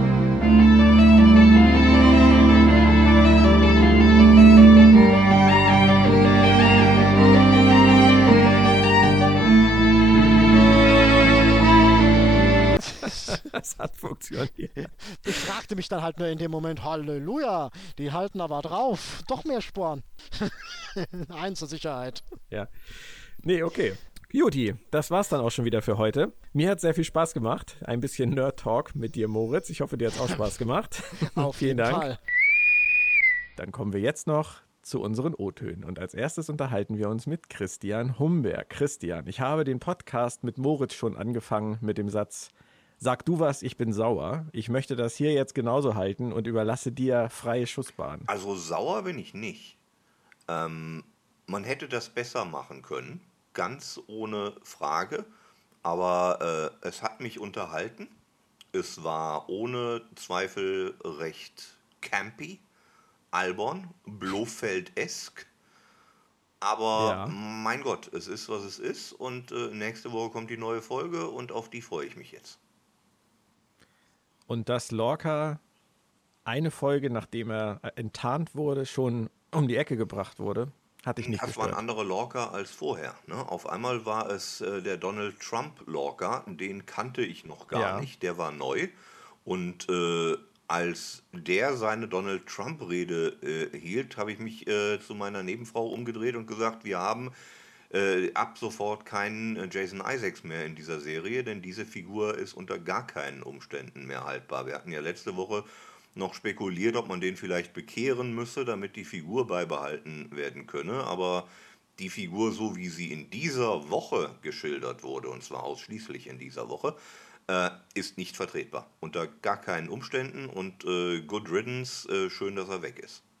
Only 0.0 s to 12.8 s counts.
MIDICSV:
0, 0, Header, 1, 7, 480
1, 0, Start_track
1, 0, Key_signature, -1, "minor"
1, 0, Tempo, 755668
1, 262, Time_signature, 6, 3, 24, 8
1, 3618, Tempo, 740741
1, 8202, End_track
2, 0, Start_track
2, 0, Title_t, "Violin"
2, 0, Program_c, 0, 40
2, 264, Note_on_c, 0, 65, 46
2, 380, Note_on_c, 0, 69, 53
2, 389, Note_off_c, 0, 65, 0
2, 507, Note_on_c, 0, 74, 61
2, 516, Note_off_c, 0, 69, 0
2, 627, Note_on_c, 0, 76, 53
2, 636, Note_off_c, 0, 74, 0
2, 749, Note_on_c, 0, 74, 63
2, 759, Note_off_c, 0, 76, 0
2, 867, Note_on_c, 0, 69, 57
2, 877, Note_off_c, 0, 74, 0
2, 992, Note_on_c, 0, 65, 62
2, 1001, Note_off_c, 0, 69, 0
2, 1109, Note_on_c, 0, 69, 65
2, 1119, Note_off_c, 0, 65, 0
2, 1232, Note_on_c, 0, 74, 65
2, 1242, Note_off_c, 0, 69, 0
2, 1350, Note_on_c, 0, 76, 58
2, 1359, Note_off_c, 0, 74, 0
2, 1467, Note_on_c, 0, 74, 57
2, 1477, Note_off_c, 0, 76, 0
2, 1584, Note_on_c, 0, 69, 54
2, 1593, Note_off_c, 0, 74, 0
2, 1695, Note_off_c, 0, 69, 0
2, 1699, Note_on_c, 0, 65, 55
2, 1827, Note_on_c, 0, 69, 59
2, 1836, Note_off_c, 0, 65, 0
2, 1943, Note_on_c, 0, 74, 70
2, 1953, Note_off_c, 0, 69, 0
2, 2061, Note_on_c, 0, 76, 61
2, 2071, Note_off_c, 0, 74, 0
2, 2186, Note_on_c, 0, 74, 66
2, 2196, Note_off_c, 0, 76, 0
2, 2305, Note_on_c, 0, 69, 62
2, 2315, Note_off_c, 0, 74, 0
2, 2431, Note_on_c, 0, 65, 60
2, 2441, Note_off_c, 0, 69, 0
2, 2542, Note_on_c, 0, 69, 62
2, 2551, Note_off_c, 0, 65, 0
2, 2667, Note_on_c, 0, 74, 62
2, 2676, Note_off_c, 0, 69, 0
2, 2779, Note_on_c, 0, 76, 65
2, 2788, Note_off_c, 0, 74, 0
2, 2903, Note_on_c, 0, 74, 64
2, 2912, Note_off_c, 0, 76, 0
2, 3028, Note_on_c, 0, 69, 56
2, 3037, Note_off_c, 0, 74, 0
2, 3138, Note_off_c, 0, 69, 0
2, 3142, Note_on_c, 0, 70, 52
2, 3262, Note_on_c, 0, 74, 60
2, 3271, Note_off_c, 0, 70, 0
2, 3373, Note_on_c, 0, 79, 69
2, 3383, Note_off_c, 0, 74, 0
2, 3494, Note_on_c, 0, 82, 64
2, 3504, Note_off_c, 0, 79, 0
2, 3617, Note_on_c, 0, 79, 75
2, 3627, Note_off_c, 0, 82, 0
2, 3739, Note_on_c, 0, 74, 63
2, 3749, Note_off_c, 0, 79, 0
2, 3861, Note_on_c, 0, 70, 69
2, 3871, Note_off_c, 0, 74, 0
2, 3977, Note_on_c, 0, 74, 70
2, 3987, Note_off_c, 0, 70, 0
2, 4094, Note_on_c, 0, 79, 78
2, 4103, Note_off_c, 0, 74, 0
2, 4215, Note_on_c, 0, 82, 70
2, 4225, Note_off_c, 0, 79, 0
2, 4331, Note_on_c, 0, 79, 65
2, 4340, Note_off_c, 0, 82, 0
2, 4447, Note_on_c, 0, 74, 65
2, 4457, Note_off_c, 0, 79, 0
2, 4563, Note_off_c, 0, 74, 0
2, 4566, Note_on_c, 0, 70, 66
2, 4687, Note_on_c, 0, 74, 64
2, 4696, Note_off_c, 0, 70, 0
2, 4804, Note_on_c, 0, 79, 65
2, 4814, Note_off_c, 0, 74, 0
2, 4922, Note_on_c, 0, 82, 66
2, 4932, Note_off_c, 0, 79, 0
2, 5042, Note_on_c, 0, 79, 78
2, 5052, Note_off_c, 0, 82, 0
2, 5167, Note_on_c, 0, 74, 69
2, 5177, Note_off_c, 0, 79, 0
2, 5284, Note_on_c, 0, 70, 66
2, 5293, Note_off_c, 0, 74, 0
2, 5408, Note_on_c, 0, 74, 75
2, 5418, Note_off_c, 0, 70, 0
2, 5531, Note_on_c, 0, 79, 76
2, 5540, Note_off_c, 0, 74, 0
2, 5654, Note_on_c, 0, 82, 77
2, 5664, Note_off_c, 0, 79, 0
2, 5779, Note_on_c, 0, 79, 69
2, 5788, Note_off_c, 0, 82, 0
2, 5897, Note_on_c, 0, 74, 64
2, 5907, Note_off_c, 0, 79, 0
2, 6013, Note_off_c, 0, 74, 0
2, 6017, Note_on_c, 0, 69, 66
2, 8152, Note_off_c, 0, 69, 0
2, 8177, Note_on_c, 0, 69, 58
2, 8202, Note_off_c, 0, 69, 0
2, 8202, End_track
3, 0, Start_track
3, 0, Title_t, "String section"
3, 0, Program_c, 1, 48
3, 0, Note_on_c, 1, 52, 68
3, 0, Note_on_c, 1, 64, 67
3, 0, Note_on_c, 1, 72, 69
3, 236, Note_off_c, 1, 52, 0
3, 236, Note_off_c, 1, 64, 0
3, 262, Note_on_c, 1, 53, 67
3, 262, Note_on_c, 1, 64, 61
3, 263, Note_off_c, 1, 72, 0
3, 263, Note_on_c, 1, 69, 57
3, 3116, Note_off_c, 1, 53, 0
3, 3116, Note_off_c, 1, 64, 0
3, 3116, Note_off_c, 1, 69, 0
3, 3137, Note_on_c, 1, 55, 67
3, 3139, Note_on_c, 1, 62, 62
3, 3139, Note_on_c, 1, 82, 66
3, 6011, Note_on_c, 1, 69, 75
3, 6013, Note_on_c, 1, 52, 79
3, 6014, Note_off_c, 1, 55, 0
3, 6014, Note_on_c, 1, 64, 74
3, 6015, Note_off_c, 1, 82, 0
3, 6016, Note_off_c, 1, 62, 0
3, 8202, Note_off_c, 1, 52, 0
3, 8202, Note_off_c, 1, 64, 0
3, 8202, Note_off_c, 1, 69, 0
3, 8202, End_track
4, 0, Start_track
4, 0, Title_t, "Viola"
4, 0, Program_c, 2, 41
4, 0, Note_on_c, 2, 60, 56
4, 105, Note_off_c, 2, 60, 0
4, 258, Note_on_c, 2, 64, 65
4, 3114, Note_off_c, 2, 64, 0
4, 3143, Note_on_c, 2, 67, 73
4, 5992, Note_off_c, 2, 67, 0
4, 6017, Note_on_c, 2, 64, 79
4, 7429, Note_off_c, 2, 64, 0
4, 7451, Note_on_c, 2, 61, 65
4, 8172, Note_on_c, 2, 64, 61
4, 8182, Note_off_c, 2, 61, 0
4, 8202, Note_off_c, 2, 64, 0
4, 8202, End_track
5, 0, Start_track
5, 0, Title_t, "Cello"
5, 0, Program_c, 3, 42
5, 0, Note_on_c, 3, 58, 88
5, 263, Note_on_c, 3, 57, 82
5, 272, Note_off_c, 3, 58, 0
5, 982, Note_on_c, 3, 60, 107
5, 992, Note_off_c, 3, 57, 0
5, 1703, Note_on_c, 3, 62, 84
5, 1712, Note_off_c, 3, 60, 0
5, 2181, Note_off_c, 3, 62, 0
5, 2185, Note_on_c, 3, 53, 85
5, 2432, Note_on_c, 3, 57, 110
5, 2442, Note_off_c, 3, 53, 0
5, 3144, Note_on_c, 3, 55, 107
5, 3153, Note_off_c, 3, 57, 0
5, 3860, Note_on_c, 3, 58, 114
5, 3870, Note_off_c, 3, 55, 0
5, 4565, Note_off_c, 3, 58, 0
5, 4569, Note_on_c, 3, 60, 115
5, 5292, Note_on_c, 3, 58, 109
5, 5302, Note_off_c, 3, 60, 0
5, 5533, Note_off_c, 3, 58, 0
5, 6023, Note_on_c, 3, 57, 109
5, 6244, Note_off_c, 3, 57, 0
5, 6266, Note_on_c, 3, 57, 101
5, 6744, Note_on_c, 3, 61, 127
5, 6753, Note_off_c, 3, 57, 0
5, 7453, Note_off_c, 3, 61, 0
5, 7457, Note_on_c, 3, 64, 108
5, 7702, Note_on_c, 3, 62, 97
5, 7712, Note_off_c, 3, 64, 0
5, 8195, Note_off_c, 3, 62, 0
5, 8202, End_track
6, 0, Start_track
6, 0, Title_t, "Felt piano"
6, 0, Program_c, 4, 0
6, 0, Control_c, 4, 64, 127
6, 0, Note_on_c, 4, 36, 55
6, 0, Note_on_c, 4, 43, 43
6, 0, Note_on_c, 4, 64, 39
6, 0, Note_on_c, 4, 72, 44
6, 0, Note_on_c, 4, 76, 55
6, 16, Note_on_c, 4, 60, 46
6, 164, Note_off_c, 4, 64, 0
6, 233, Note_off_c, 4, 36, 0
6, 261, Note_off_c, 4, 60, 0
6, 262, Note_on_c, 4, 38, 56
6, 274, Control_c, 4, 64, 0
6, 279, Note_off_c, 4, 72, 0
6, 279, Note_off_c, 4, 76, 0
6, 281, Note_off_c, 4, 43, 0
6, 367, Control_c, 4, 64, 127
6, 503, Note_on_c, 4, 45, 47
6, 746, Note_on_c, 4, 43, 49
6, 890, Note_off_c, 4, 45, 0
6, 984, Note_on_c, 4, 45, 52
6, 986, Note_off_c, 4, 43, 0
6, 1225, Note_on_c, 4, 57, 44
6, 1367, Note_off_c, 4, 45, 0
6, 1459, Note_on_c, 4, 45, 60
6, 1608, Note_off_c, 4, 57, 0
6, 1679, Note_off_c, 4, 38, 0
6, 1701, Note_on_c, 4, 38, 55
6, 1718, Control_c, 4, 64, 0
6, 1818, Control_c, 4, 64, 127
6, 1847, Note_off_c, 4, 45, 0
6, 1947, Note_on_c, 4, 57, 43
6, 2177, Note_on_c, 4, 55, 54
6, 2329, Note_off_c, 4, 57, 0
6, 2417, Note_on_c, 4, 45, 49
6, 2420, Note_off_c, 4, 55, 0
6, 2654, Note_on_c, 4, 57, 55
6, 2802, Note_off_c, 4, 45, 0
6, 2896, Note_on_c, 4, 45, 58
6, 3041, Note_off_c, 4, 57, 0
6, 3114, Note_off_c, 4, 38, 0
6, 3132, Note_on_c, 4, 43, 65
6, 3139, Note_off_c, 4, 45, 0
6, 3153, Control_c, 4, 64, 0
6, 3263, Control_c, 4, 64, 127
6, 3368, Note_on_c, 4, 50, 48
6, 3608, Note_on_c, 4, 48, 50
6, 3754, Note_off_c, 4, 50, 0
6, 3847, Note_on_c, 4, 50, 58
6, 3852, Note_off_c, 4, 48, 0
6, 4083, Note_on_c, 4, 58, 56
6, 4235, Note_off_c, 4, 50, 0
6, 4328, Note_on_c, 4, 50, 63
6, 4473, Note_off_c, 4, 58, 0
6, 4545, Note_off_c, 4, 43, 0
6, 4575, Note_on_c, 4, 43, 63
6, 4586, Control_c, 4, 64, 0
6, 4684, Control_c, 4, 64, 127
6, 4715, Note_off_c, 4, 50, 0
6, 4810, Note_on_c, 4, 58, 48
6, 5053, Note_on_c, 4, 57, 57
6, 5195, Note_off_c, 4, 58, 0
6, 5293, Note_off_c, 4, 57, 0
6, 5293, Note_on_c, 4, 50, 58
6, 5536, Note_on_c, 4, 58, 61
6, 5678, Note_off_c, 4, 50, 0
6, 5773, Note_on_c, 4, 50, 64
6, 5921, Note_off_c, 4, 58, 0
6, 5990, Note_off_c, 4, 43, 0
6, 6008, Note_on_c, 4, 45, 68
6, 6016, Note_off_c, 4, 50, 0
6, 6029, Control_c, 4, 64, 0
6, 6139, Control_c, 4, 64, 127
6, 6255, Note_on_c, 4, 52, 46
6, 6498, Note_on_c, 4, 50, 59
6, 6639, Note_off_c, 4, 52, 0
6, 6736, Note_off_c, 4, 50, 0
6, 6736, Note_on_c, 4, 52, 50
6, 6977, Note_on_c, 4, 57, 60
6, 7118, Note_off_c, 4, 52, 0
6, 7211, Note_on_c, 4, 52, 62
6, 7360, Note_off_c, 4, 57, 0
6, 7425, Note_off_c, 4, 45, 0
6, 7441, Note_on_c, 4, 45, 65
6, 7468, Control_c, 4, 64, 0
6, 7592, Control_c, 4, 64, 127
6, 7599, Note_off_c, 4, 52, 0
6, 7691, Note_on_c, 4, 57, 51
6, 7931, Note_on_c, 4, 55, 50
6, 8078, Note_off_c, 4, 57, 0
6, 8172, Note_on_c, 4, 52, 51
6, 8175, Note_off_c, 4, 55, 0
6, 8202, Note_off_c, 4, 45, 0
6, 8202, Note_off_c, 4, 52, 0
6, 8202, End_track
7, 0, Start_track
7, 0, Title_t, "Double bass"
7, 0, Program_c, 5, 43
7, 0, Note_on_c, 5, 36, 71
7, 253, Note_off_c, 5, 36, 0
7, 257, Note_on_c, 5, 38, 66
7, 3141, Note_on_c, 5, 31, 72
7, 3151, Note_off_c, 5, 38, 0
7, 6016, Note_on_c, 5, 33, 87
7, 6026, Note_off_c, 5, 31, 0
7, 8202, Note_off_c, 5, 33, 0
7, 8202, End_track
0, 0, End_of_file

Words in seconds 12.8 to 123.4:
es hat funktioniert. Ich fragte mich dann halt nur in dem Moment, Halleluja, die halten aber drauf. Doch mehr Sporen. Eins zur Sicherheit. Ja. Nee, okay. Juti, das war's dann auch schon wieder für heute. Mir hat sehr viel Spaß gemacht. Ein bisschen Nerd-Talk mit dir, Moritz. Ich hoffe, dir hat's auch Spaß gemacht. Auf Vielen jeden Dank. Fall. Dann kommen wir jetzt noch zu unseren O-Tönen. Und als erstes unterhalten wir uns mit Christian Humberg. Christian, ich habe den Podcast mit Moritz schon angefangen mit dem Satz, sag du was, ich bin sauer. Ich möchte das hier jetzt genauso halten und überlasse dir freie Schussbahn. Also sauer bin ich nicht. Ähm, man hätte das besser machen können, ganz ohne Frage. Aber äh, es hat mich unterhalten. Es war ohne Zweifel recht campy albern, Blofeld-esk. Aber ja. mein Gott, es ist, was es ist. Und äh, nächste Woche kommt die neue Folge und auf die freue ich mich jetzt. Und dass Lorca eine Folge, nachdem er enttarnt wurde, schon um die Ecke gebracht wurde, hatte ich nicht Das gestört. war ein anderer Lorca als vorher. Ne? Auf einmal war es äh, der Donald Trump Lorca, den kannte ich noch gar ja. nicht, der war neu. Und äh, als der seine Donald Trump-Rede äh, hielt, habe ich mich äh, zu meiner Nebenfrau umgedreht und gesagt, wir haben äh, ab sofort keinen äh, Jason Isaacs mehr in dieser Serie, denn diese Figur ist unter gar keinen Umständen mehr haltbar. Wir hatten ja letzte Woche noch spekuliert, ob man den vielleicht bekehren müsse, damit die Figur beibehalten werden könne, aber die Figur, so wie sie in dieser Woche geschildert wurde, und zwar ausschließlich in dieser Woche, äh, ist nicht vertretbar. Unter gar keinen Umständen und äh, good riddance, äh, schön, dass er weg ist.